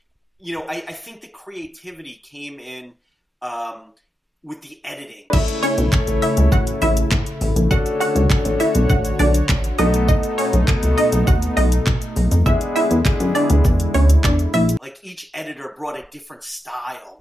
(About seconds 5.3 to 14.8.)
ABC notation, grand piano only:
X:1
M:4/4
L:1/16
Q:1/4=101
K:A
V:1 name="Grand piano"
[A,CEAc]4 [A,CEAc]6 z6 | [A,CDFA]4 [A,CDFA]6 z4 [A,B,^DFA]2- | [A,B,^DFA]3 z [A,B,DFA]6 z6 | [G,B,DEG]4 [G,B,DEG]6 z6 |]